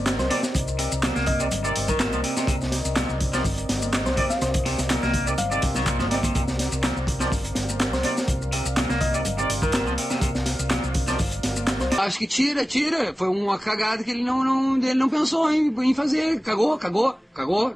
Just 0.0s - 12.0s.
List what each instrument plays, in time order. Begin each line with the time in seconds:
Already playing: fingered electric bass G1, analog synth pad C4 A#4 D5 D#5
0.06 snare, clap, closed hi-hat, shaker
0.19 fingered electric bass C2, synth pluck C5, snare, low conga, shaker
0.30 clean electric guitar C3, brass ensemble C4 D#4 A#4 D5, snare, closed hi-hat, open hi-hat, high conga
0.43 snare, shaker
0.55 fingered electric bass C2, kick, closed hi-hat, shaker
0.68 shaker
0.79 clean electric guitar C3, closed hi-hat, open hi-hat
0.92 fingered electric bass C2, shaker
1.03 clean electric guitar A#2, snare, clap, closed hi-hat, low conga, shaker
1.16 fingered electric bass C2, clean electric guitar A#3, snare, high conga, shaker
1.26 synth pluck D#5, kick, closed hi-hat, open hi-hat
1.40 clean electric guitar C3, brass ensemble C4 D#4 A#4 D5, shaker
1.51 fingered electric bass G1, closed hi-hat, low conga, shaker
1.64 clean electric guitar C3, brass ensemble C4 D#4 A#4 D5, shaker
1.76 fingered electric bass G1, closed hi-hat, open hi-hat
1.88 clean electric guitar D#3, synth pluck A#4, kick, low conga, shaker
1.99 clean electric guitar A#2, synth pluck A#4, snare, clap, closed hi-hat, shaker
2.13 fingered electric bass C2, clean electric guitar F3, high conga, shaker
2.24 clean electric guitar C3, closed hi-hat, open hi-hat
2.36 clean electric guitar C3, snare, high conga, shaker
2.47 fingered electric bass C2, clean electric guitar C3, kick, closed hi-hat, shaker
2.61 snare, shaker
2.72 snare, closed hi-hat, open hi-hat
2.85 fingered electric bass C2, shaker
2.96 clean electric guitar A#2, snare, clap, closed hi-hat, low conga, shaker
3.09 fingered electric bass C2, shaker
3.21 kick, closed hi-hat, open hi-hat
3.33 clean electric guitar F3, brass ensemble C4 D#4 A#4 D5, snare, shaker
3.44 fingered electric bass G1, kick, open hi-hat, shaker
3.58 closed hi-hat, shaker
3.69 fingered electric bass G1, snare, closed hi-hat, open hi-hat
3.82 high conga, shaker
3.93 snare, clap, closed hi-hat, shaker
4.06 fingered electric bass C2, synth pluck C5, snare, low conga, shaker
4.17 clean electric guitar C3, brass ensemble C4 D#4 A#4 D5, kick, closed hi-hat, open hi-hat, high conga
4.30 synth pluck F5, snare, shaker
4.41 fingered electric bass C2, synth pluck C5, snare, closed hi-hat, shaker
4.54 kick, closed hi-hat, shaker
4.65 clean electric guitar C3, snare, open hi-hat
4.78 fingered electric bass C2, snare, closed hi-hat, shaker
4.90 clean electric guitar A#2, snare, clap, closed hi-hat, low conga, shaker
5.02 fingered electric bass C2, clean electric guitar A#3, snare, high conga, shaker
5.14 kick, closed hi-hat, open hi-hat
5.27 clean electric guitar C3, brass ensemble C4 D#4 A#4 D5, shaker
5.38 fingered electric bass G1, synth pluck F5, closed hi-hat, low conga, shaker
5.51 clean electric guitar C3, brass ensemble C4 D#4 A#4 D5, shaker
5.62 fingered electric bass C2, kick, closed hi-hat, open hi-hat
5.75 clean electric guitar D#3, snare, low conga, shaker
5.86 clean electric guitar A#2, kick, clap, closed hi-hat, shaker
5.99 fingered electric bass G1, clean electric guitar F3, snare, high conga, shaker
6.10 clean electric guitar C3, brass ensemble C4 D#4 A#4 D5, snare, closed hi-hat, open hi-hat
6.23 clean electric guitar C3, kick, closed hi-hat, high conga, shaker
6.35 fingered electric bass C2, clean electric guitar C3, analog synth pad F5, kick, closed hi-hat, shaker
6.48 snare, shaker
6.59 snare, closed hi-hat, open hi-hat
6.72 fingered electric bass C2, shaker
6.83 clean electric guitar A#2, snare, clap, closed hi-hat, low conga, shaker
6.96 fingered electric bass C2, shaker
7.07 kick, closed hi-hat, open hi-hat
7.20 clean electric guitar F3, brass ensemble C4 D#4 A#4 D5, snare, shaker
7.31 fingered electric bass G1, kick, open hi-hat, shaker
7.44 closed hi-hat, shaker
7.55 fingered electric bass G1, snare, closed hi-hat, open hi-hat
7.69 high conga, shaker
7.79 snare, clap, closed hi-hat, shaker
7.93 fingered electric bass C2, synth pluck C5, snare, low conga, shaker
8.03 clean electric guitar C3, brass ensemble C4 D#4 A#4 D5, snare, closed hi-hat, open hi-hat, high conga
8.18 snare, shaker
8.28 fingered electric bass C2, kick, closed hi-hat, shaker
8.42 shaker
8.52 clean electric guitar C3, closed hi-hat, open hi-hat
8.65 fingered electric bass C2, shaker
8.76 clean electric guitar A#2, snare, clap, closed hi-hat, low conga, shaker
8.89 fingered electric bass C2, clean electric guitar A#3, snare, high conga, shaker
9.01 synth pluck D#5, kick, closed hi-hat, open hi-hat
9.14 clean electric guitar C3, brass ensemble C4 D#4 A#4 D5, shaker
9.25 fingered electric bass G1, closed hi-hat, low conga, shaker
9.38 clean electric guitar C3, brass ensemble C4 D#4 A#4 D5, shaker
9.49 fingered electric bass G1, closed hi-hat, open hi-hat
9.62 clean electric guitar D#3, synth pluck A#4, kick, low conga, shaker
9.72 clean electric guitar A#2, synth pluck A#4, snare, clap, closed hi-hat, shaker
9.86 fingered electric bass C2, clean electric guitar F3, high conga, shaker
9.98 clean electric guitar C3, closed hi-hat, open hi-hat
10.10 clean electric guitar C3, snare, high conga, shaker
10.21 fingered electric bass C2, clean electric guitar C3, kick, closed hi-hat, shaker
10.35 snare, shaker
10.46 snare, closed hi-hat, open hi-hat
10.59 fingered electric bass C2, shaker
10.70 clean electric guitar A#2, snare, clap, closed hi-hat, low conga, shaker
10.83 fingered electric bass C2, shaker
10.94 kick, closed hi-hat, open hi-hat
11.08 clean electric guitar F3, brass ensemble C4 D#4 A#4 D5, snare, shaker
11.19 fingered electric bass G1, kick, open hi-hat, shaker
11.31 closed hi-hat, shaker
11.43 fingered electric bass G1, snare, closed hi-hat, open hi-hat
11.56 high conga, shaker
11.67 snare, clap, closed hi-hat, shaker
11.80 fingered electric bass C2, synth pluck C5, snare, low conga, shaker
11.91 clean electric guitar C3, brass ensemble C4 D#4 A#4 D5, snare, closed hi-hat, open hi-hat, high conga